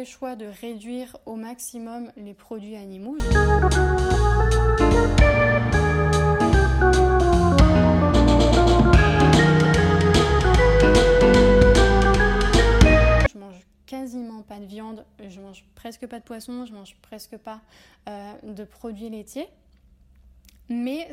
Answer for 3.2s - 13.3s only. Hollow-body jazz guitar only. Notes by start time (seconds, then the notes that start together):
4.80 G#3 D4 F4
6.40 A#3 E4 G#4
7.75 F3 B3 D#4 G#4
8.15 G#3 B3 D4
9.20 D#3 C#4 F#4 G#4
10.82 G#3 D#4 F#4 B4
11.21 G3 B3 F4 A4
12.81 F#3 A#3 D#4 G#4